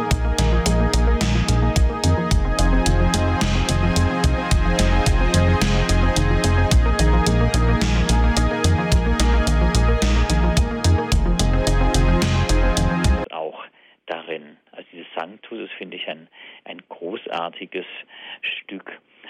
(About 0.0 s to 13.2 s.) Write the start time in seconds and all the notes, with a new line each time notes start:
Already playing: A#3 D#4 G#4
0.11 A#1 D#4, kick, closed hi-hat
0.25 A#3
0.38 A#1 D#3, snare, closed hi-hat
0.52 F3
0.66 A#1 G#3, closed hi-hat
0.80 A#3
0.94 A#1 D#4, closed hi-hat
1.07 A#3
1.21 A#1 D#3, snare, closed hi-hat
1.35 F3
1.48 A#1 G#3, closed hi-hat
1.62 A#3
1.76 A#1 D#4, kick, closed hi-hat
1.90 A#3
2.03 F2 D#3, closed hi-hat
2.17 F3
2.31 F1 F3 G#3 C4, kick, closed hi-hat
2.45 C4
2.59 F1 D#4, closed hi-hat
2.72 C4
2.86 F1 D#3, closed hi-hat
3.00 F3
3.14 F1 G#3, closed hi-hat
3.28 C4
3.41 F1 D#4, snare, closed hi-hat
3.55 C4
3.69 F1 D#3, closed hi-hat
3.83 F3
3.96 F1 G#3, closed hi-hat
4.10 C4
4.24 C2 D#4, kick, closed hi-hat
4.38 C4
4.51 F1 D#3, kick, closed hi-hat
4.65 F3
4.79 F1 G#3, snare, closed hi-hat
4.93 C4
5.06 F1 D#4, kick, closed hi-hat
5.21 C4
5.34 F1 D#3, closed hi-hat
5.48 F3
5.61 F1 G#3, snare, closed hi-hat
5.76 C4
5.89 F1 D#4, closed hi-hat
6.03 C4
6.16 F1 D#3, closed hi-hat
6.30 F3
6.44 F1 G#3, closed hi-hat
6.58 C4
6.71 A#1 A#3 D#4, kick, closed hi-hat
6.86 A#3
6.99 A#1 D#3, closed hi-hat
7.13 F3
7.26 A#1 G#3, closed hi-hat
7.41 A#3
7.54 A#1 D#4, closed hi-hat
7.68 A#3
7.81 A#1 D#3, snare, closed hi-hat
7.96 F3
8.09 A#1 G#3, closed hi-hat
8.23 A#3
8.37 A#1 D#4, closed hi-hat
8.51 A#3
8.64 F2 D#3, closed hi-hat
8.78 F3
8.92 A#1 G#3, kick, closed hi-hat
9.06 A#3
9.19 A#1 D#4, snare, closed hi-hat
9.34 A#3
9.47 A#1 D#3, closed hi-hat
9.61 F3
9.74 A#1 G#3, closed hi-hat
9.89 A#3
10.02 A#1 D#4, snare, closed hi-hat
10.16 A#3
10.30 A#1 D#3, closed hi-hat
10.43 F3
10.57 A#1 G#3, kick, closed hi-hat
10.71 A#3
10.84 F2 D#4, closed hi-hat
10.98 A#3
11.12 F1 D#3 F3 C4 D#4 G#4, kick, closed hi-hat
11.26 F3
11.39 F1 G#3, closed hi-hat
11.53 C4
11.67 F1 D#4, closed hi-hat
11.81 C4
11.94 F1 D#3, closed hi-hat
12.08 F3
12.22 F1 G#3, snare, closed hi-hat
12.36 C4
12.49 F1 D#4, closed hi-hat
12.63 C4
12.77 F1 D#3, closed hi-hat
12.91 F3
13.04 C2 G#3, kick, closed hi-hat
13.18 C4